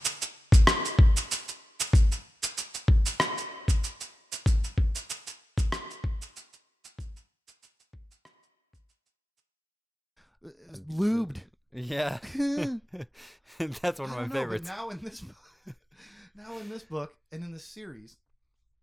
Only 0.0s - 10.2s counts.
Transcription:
0, 0, Header, 1, 2, 480
1, 0, Start_track
1, 0, Tempo, 631579
1, 1468, Time_signature, 4, 2, 24, 8
1, 7725, End_track
2, 0, Start_track
2, 0, Title_t, "Drums"
2, 38, Note_on_c, 9, 69, 57
2, 114, Note_off_c, 9, 69, 0
2, 166, Note_on_c, 9, 69, 31
2, 242, Note_off_c, 9, 69, 0
2, 397, Note_on_c, 9, 36, 100
2, 405, Note_on_c, 9, 69, 61
2, 473, Note_off_c, 9, 36, 0
2, 481, Note_off_c, 9, 69, 0
2, 511, Note_on_c, 9, 37, 78
2, 517, Note_on_c, 9, 69, 54
2, 587, Note_off_c, 9, 37, 0
2, 593, Note_off_c, 9, 69, 0
2, 647, Note_on_c, 9, 69, 29
2, 723, Note_off_c, 9, 69, 0
2, 750, Note_on_c, 9, 36, 104
2, 826, Note_off_c, 9, 36, 0
2, 886, Note_on_c, 9, 69, 61
2, 962, Note_off_c, 9, 69, 0
2, 998, Note_on_c, 9, 69, 55
2, 1074, Note_off_c, 9, 69, 0
2, 1127, Note_on_c, 9, 69, 31
2, 1203, Note_off_c, 9, 69, 0
2, 1369, Note_on_c, 9, 69, 63
2, 1445, Note_off_c, 9, 69, 0
2, 1470, Note_on_c, 9, 36, 124
2, 1480, Note_on_c, 9, 69, 59
2, 1546, Note_off_c, 9, 36, 0
2, 1556, Note_off_c, 9, 69, 0
2, 1609, Note_on_c, 9, 69, 33
2, 1685, Note_off_c, 9, 69, 0
2, 1847, Note_on_c, 9, 69, 68
2, 1923, Note_off_c, 9, 69, 0
2, 1958, Note_on_c, 9, 69, 55
2, 2034, Note_off_c, 9, 69, 0
2, 2085, Note_on_c, 9, 69, 30
2, 2161, Note_off_c, 9, 69, 0
2, 2190, Note_on_c, 9, 36, 105
2, 2266, Note_off_c, 9, 36, 0
2, 2324, Note_on_c, 9, 69, 63
2, 2400, Note_off_c, 9, 69, 0
2, 2431, Note_on_c, 9, 37, 73
2, 2437, Note_on_c, 9, 69, 53
2, 2507, Note_off_c, 9, 37, 0
2, 2513, Note_off_c, 9, 69, 0
2, 2566, Note_on_c, 9, 69, 31
2, 2642, Note_off_c, 9, 69, 0
2, 2798, Note_on_c, 9, 36, 57
2, 2804, Note_on_c, 9, 69, 61
2, 2874, Note_off_c, 9, 36, 0
2, 2880, Note_off_c, 9, 69, 0
2, 2918, Note_on_c, 9, 69, 59
2, 2994, Note_off_c, 9, 69, 0
2, 3044, Note_on_c, 9, 69, 31
2, 3120, Note_off_c, 9, 69, 0
2, 3285, Note_on_c, 9, 69, 61
2, 3361, Note_off_c, 9, 69, 0
2, 3390, Note_on_c, 9, 36, 119
2, 3396, Note_on_c, 9, 69, 56
2, 3466, Note_off_c, 9, 36, 0
2, 3472, Note_off_c, 9, 69, 0
2, 3526, Note_on_c, 9, 69, 31
2, 3602, Note_off_c, 9, 69, 0
2, 3630, Note_on_c, 9, 36, 59
2, 3706, Note_off_c, 9, 36, 0
2, 3765, Note_on_c, 9, 69, 68
2, 3841, Note_off_c, 9, 69, 0
2, 3876, Note_on_c, 9, 69, 58
2, 3952, Note_off_c, 9, 69, 0
2, 4004, Note_on_c, 9, 69, 31
2, 4080, Note_off_c, 9, 69, 0
2, 4238, Note_on_c, 9, 36, 101
2, 4243, Note_on_c, 9, 69, 68
2, 4314, Note_off_c, 9, 36, 0
2, 4319, Note_off_c, 9, 69, 0
2, 4350, Note_on_c, 9, 37, 77
2, 4357, Note_on_c, 9, 69, 56
2, 4426, Note_off_c, 9, 37, 0
2, 4433, Note_off_c, 9, 69, 0
2, 4486, Note_on_c, 9, 69, 28
2, 4562, Note_off_c, 9, 69, 0
2, 4590, Note_on_c, 9, 36, 94
2, 4666, Note_off_c, 9, 36, 0
2, 4725, Note_on_c, 9, 69, 64
2, 4801, Note_off_c, 9, 69, 0
2, 4837, Note_on_c, 9, 69, 55
2, 4913, Note_off_c, 9, 69, 0
2, 4964, Note_on_c, 9, 69, 32
2, 5040, Note_off_c, 9, 69, 0
2, 5204, Note_on_c, 9, 69, 63
2, 5280, Note_off_c, 9, 69, 0
2, 5309, Note_on_c, 9, 36, 111
2, 5318, Note_on_c, 9, 69, 56
2, 5385, Note_off_c, 9, 36, 0
2, 5394, Note_off_c, 9, 69, 0
2, 5445, Note_on_c, 9, 69, 31
2, 5521, Note_off_c, 9, 69, 0
2, 5684, Note_on_c, 9, 69, 59
2, 5760, Note_off_c, 9, 69, 0
2, 5798, Note_on_c, 9, 69, 52
2, 5874, Note_off_c, 9, 69, 0
2, 5926, Note_on_c, 9, 69, 29
2, 6002, Note_off_c, 9, 69, 0
2, 6030, Note_on_c, 9, 36, 92
2, 6106, Note_off_c, 9, 36, 0
2, 6166, Note_on_c, 9, 69, 63
2, 6242, Note_off_c, 9, 69, 0
2, 6271, Note_on_c, 9, 37, 72
2, 6278, Note_on_c, 9, 69, 54
2, 6347, Note_off_c, 9, 37, 0
2, 6354, Note_off_c, 9, 69, 0
2, 6407, Note_on_c, 9, 69, 29
2, 6483, Note_off_c, 9, 69, 0
2, 6638, Note_on_c, 9, 36, 55
2, 6644, Note_on_c, 9, 69, 55
2, 6714, Note_off_c, 9, 36, 0
2, 6720, Note_off_c, 9, 69, 0
2, 6758, Note_on_c, 9, 69, 52
2, 6834, Note_off_c, 9, 69, 0
2, 6886, Note_on_c, 9, 69, 33
2, 6962, Note_off_c, 9, 69, 0
2, 7125, Note_on_c, 9, 69, 59
2, 7201, Note_off_c, 9, 69, 0
2, 7725, End_track
0, 0, End_of_file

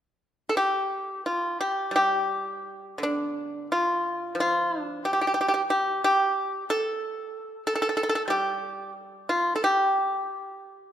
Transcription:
0, 0, Header, 1, 2, 480
1, 0, Start_track
1, 0, Tempo, 665927
1, 651, Tempo, 696864
1, 1125, Time_signature, 4, 2, 24, 8
1, 2571, Tempo, 675676
1, 3531, Tempo, 652174
1, 6411, Tempo, 669643
1, 7821, End_track
2, 0, Start_track
2, 0, Title_t, "Pipa"
2, 0, Program_c, 0, 105
2, 356, Note_on_c, 0, 69, 55
2, 406, Note_off_c, 0, 69, 0
2, 411, Note_on_c, 0, 67, 65
2, 861, Note_off_c, 0, 67, 0
2, 897, Note_on_c, 0, 65, 47
2, 1113, Note_off_c, 0, 65, 0
2, 1135, Note_on_c, 0, 67, 61
2, 1346, Note_on_c, 0, 55, 39
2, 1354, Note_off_c, 0, 67, 0
2, 1377, Note_on_c, 0, 67, 67
2, 2074, Note_off_c, 0, 67, 0
2, 2083, Note_on_c, 0, 50, 40
2, 2117, Note_on_c, 0, 62, 58
2, 2554, Note_off_c, 0, 62, 0
2, 2591, Note_on_c, 0, 65, 55
2, 2803, Note_off_c, 0, 55, 0
2, 3035, Note_off_c, 0, 65, 0
2, 3039, Note_on_c, 0, 53, 39
2, 3077, Note_on_c, 0, 65, 67
2, 3368, Note_off_c, 0, 65, 0
2, 3368, Note_on_c, 0, 62, 67
2, 3515, Note_off_c, 0, 62, 0
2, 3525, Note_off_c, 0, 50, 0
2, 3538, Note_on_c, 0, 67, 59
2, 3585, Note_off_c, 0, 67, 0
2, 3596, Note_on_c, 0, 67, 46
2, 3641, Note_off_c, 0, 67, 0
2, 3658, Note_on_c, 0, 67, 50
2, 3692, Note_off_c, 0, 67, 0
2, 3701, Note_on_c, 0, 67, 44
2, 3742, Note_off_c, 0, 67, 0
2, 3751, Note_on_c, 0, 67, 56
2, 3791, Note_off_c, 0, 67, 0
2, 3800, Note_on_c, 0, 67, 51
2, 3848, Note_off_c, 0, 67, 0
2, 3857, Note_on_c, 0, 67, 58
2, 3887, Note_off_c, 0, 67, 0
2, 3896, Note_on_c, 0, 67, 46
2, 3950, Note_off_c, 0, 67, 0
2, 4017, Note_on_c, 0, 67, 63
2, 4243, Note_off_c, 0, 67, 0
2, 4268, Note_on_c, 0, 67, 66
2, 4492, Note_off_c, 0, 53, 0
2, 4708, Note_off_c, 0, 67, 0
2, 4752, Note_on_c, 0, 69, 81
2, 5434, Note_off_c, 0, 69, 0
2, 5465, Note_on_c, 0, 69, 71
2, 5507, Note_off_c, 0, 69, 0
2, 5528, Note_on_c, 0, 69, 54
2, 5565, Note_off_c, 0, 69, 0
2, 5575, Note_on_c, 0, 69, 60
2, 5614, Note_off_c, 0, 69, 0
2, 5628, Note_on_c, 0, 69, 54
2, 5666, Note_off_c, 0, 69, 0
2, 5685, Note_on_c, 0, 69, 59
2, 5721, Note_off_c, 0, 69, 0
2, 5732, Note_on_c, 0, 69, 58
2, 5769, Note_off_c, 0, 69, 0
2, 5778, Note_on_c, 0, 69, 61
2, 5812, Note_off_c, 0, 69, 0
2, 5820, Note_on_c, 0, 69, 56
2, 5866, Note_off_c, 0, 69, 0
2, 5912, Note_on_c, 0, 55, 47
2, 5930, Note_on_c, 0, 67, 64
2, 6384, Note_off_c, 0, 67, 0
2, 6653, Note_on_c, 0, 65, 63
2, 6828, Note_off_c, 0, 65, 0
2, 6841, Note_on_c, 0, 69, 57
2, 6889, Note_off_c, 0, 69, 0
2, 6901, Note_on_c, 0, 67, 75
2, 7358, Note_off_c, 0, 55, 0
2, 7821, Note_off_c, 0, 67, 0
2, 7821, End_track
0, 0, End_of_file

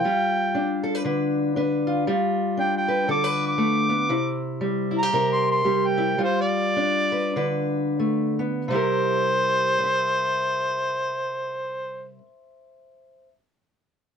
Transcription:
0, 0, Header, 1, 3, 480
1, 0, Start_track
1, 0, Tempo, 510204
1, 29, Time_signature, 4, 2, 24, 8
1, 4829, Tempo, 549451
1, 6269, Tempo, 612870
1, 7229, Tempo, 669643
1, 7709, Tempo, 692841
1, 11513, End_track
2, 0, Start_track
2, 0, Title_t, "Harmonica"
2, 0, Program_c, 0, 22
2, 0, Note_on_c, 0, 79, 96
2, 814, Note_off_c, 0, 79, 0
2, 2441, Note_on_c, 0, 79, 97
2, 2587, Note_off_c, 0, 79, 0
2, 2609, Note_on_c, 0, 79, 91
2, 2906, Note_off_c, 0, 79, 0
2, 2927, Note_on_c, 0, 86, 100
2, 3224, Note_off_c, 0, 86, 0
2, 3262, Note_on_c, 0, 86, 107
2, 4172, Note_off_c, 0, 86, 0
2, 4685, Note_on_c, 0, 82, 92
2, 4982, Note_off_c, 0, 82, 0
2, 4992, Note_on_c, 0, 84, 94
2, 5137, Note_off_c, 0, 84, 0
2, 5156, Note_on_c, 0, 84, 89
2, 5467, Note_on_c, 0, 79, 87
2, 5480, Note_off_c, 0, 84, 0
2, 5770, Note_off_c, 0, 79, 0
2, 5791, Note_on_c, 0, 72, 90
2, 5940, Note_off_c, 0, 72, 0
2, 5945, Note_on_c, 0, 74, 111
2, 6874, Note_off_c, 0, 74, 0
2, 7718, Note_on_c, 0, 72, 120
2, 10104, Note_off_c, 0, 72, 0
2, 11513, End_track
3, 0, Start_track
3, 0, Title_t, "Steel-string acoustic guitar"
3, 0, Program_c, 1, 25
3, 41, Note_on_c, 1, 55, 68
3, 48, Note_on_c, 1, 65, 59
3, 514, Note_on_c, 1, 62, 67
3, 785, Note_on_c, 1, 69, 71
3, 891, Note_off_c, 1, 69, 0
3, 891, Note_on_c, 1, 71, 57
3, 981, Note_off_c, 1, 71, 0
3, 984, Note_on_c, 1, 50, 67
3, 992, Note_on_c, 1, 71, 67
3, 1457, Note_off_c, 1, 62, 0
3, 1465, Note_off_c, 1, 71, 0
3, 1469, Note_on_c, 1, 62, 60
3, 1476, Note_on_c, 1, 71, 62
3, 1747, Note_off_c, 1, 65, 0
3, 1758, Note_on_c, 1, 65, 62
3, 1923, Note_off_c, 1, 62, 0
3, 1924, Note_off_c, 1, 65, 0
3, 1927, Note_off_c, 1, 71, 0
3, 1943, Note_off_c, 1, 50, 0
3, 1946, Note_off_c, 1, 55, 0
3, 1950, Note_on_c, 1, 55, 75
3, 1953, Note_on_c, 1, 65, 59
3, 2421, Note_on_c, 1, 62, 64
3, 2713, Note_on_c, 1, 71, 68
3, 2897, Note_on_c, 1, 50, 66
3, 2901, Note_off_c, 1, 71, 0
3, 2905, Note_on_c, 1, 69, 76
3, 3047, Note_off_c, 1, 69, 0
3, 3047, Note_on_c, 1, 71, 63
3, 3363, Note_off_c, 1, 55, 0
3, 3367, Note_on_c, 1, 57, 64
3, 3658, Note_off_c, 1, 57, 0
3, 3662, Note_on_c, 1, 59, 64
3, 3835, Note_off_c, 1, 62, 0
3, 3840, Note_off_c, 1, 65, 0
3, 3850, Note_on_c, 1, 48, 73
3, 3855, Note_on_c, 1, 64, 63
3, 3856, Note_off_c, 1, 59, 0
3, 3858, Note_off_c, 1, 50, 0
3, 3860, Note_off_c, 1, 71, 0
3, 4335, Note_on_c, 1, 55, 67
3, 4608, Note_off_c, 1, 64, 0
3, 4620, Note_on_c, 1, 64, 59
3, 4729, Note_off_c, 1, 64, 0
3, 4729, Note_on_c, 1, 67, 52
3, 4814, Note_off_c, 1, 48, 0
3, 4825, Note_on_c, 1, 48, 68
3, 4833, Note_on_c, 1, 70, 74
3, 5270, Note_off_c, 1, 67, 0
3, 5273, Note_off_c, 1, 55, 0
3, 5276, Note_on_c, 1, 55, 66
3, 5283, Note_on_c, 1, 67, 60
3, 5566, Note_on_c, 1, 64, 60
3, 5742, Note_off_c, 1, 55, 0
3, 5742, Note_off_c, 1, 64, 0
3, 5746, Note_off_c, 1, 48, 0
3, 5746, Note_on_c, 1, 55, 69
3, 5747, Note_off_c, 1, 67, 0
3, 5750, Note_off_c, 1, 70, 0
3, 5750, Note_on_c, 1, 65, 60
3, 6254, Note_on_c, 1, 62, 62
3, 6534, Note_on_c, 1, 71, 69
3, 6717, Note_off_c, 1, 71, 0
3, 6722, Note_on_c, 1, 50, 71
3, 6727, Note_on_c, 1, 71, 72
3, 7216, Note_off_c, 1, 55, 0
3, 7219, Note_on_c, 1, 57, 60
3, 7501, Note_off_c, 1, 57, 0
3, 7504, Note_on_c, 1, 59, 62
3, 7677, Note_off_c, 1, 65, 0
3, 7679, Note_off_c, 1, 62, 0
3, 7681, Note_off_c, 1, 71, 0
3, 7703, Note_off_c, 1, 50, 0
3, 7705, Note_off_c, 1, 59, 0
3, 7711, Note_on_c, 1, 48, 62
3, 7729, Note_on_c, 1, 55, 59
3, 7739, Note_on_c, 1, 64, 58
3, 7755, Note_on_c, 1, 67, 57
3, 7764, Note_on_c, 1, 70, 52
3, 8472, Note_off_c, 1, 64, 0
3, 8475, Note_on_c, 1, 72, 67
3, 8510, Note_off_c, 1, 67, 0
3, 8513, Note_on_c, 1, 76, 71
3, 10136, Note_off_c, 1, 48, 0
3, 10153, Note_off_c, 1, 55, 0
3, 10189, Note_off_c, 1, 70, 0
3, 10889, Note_off_c, 1, 72, 0
3, 10927, Note_off_c, 1, 76, 0
3, 11513, End_track
0, 0, End_of_file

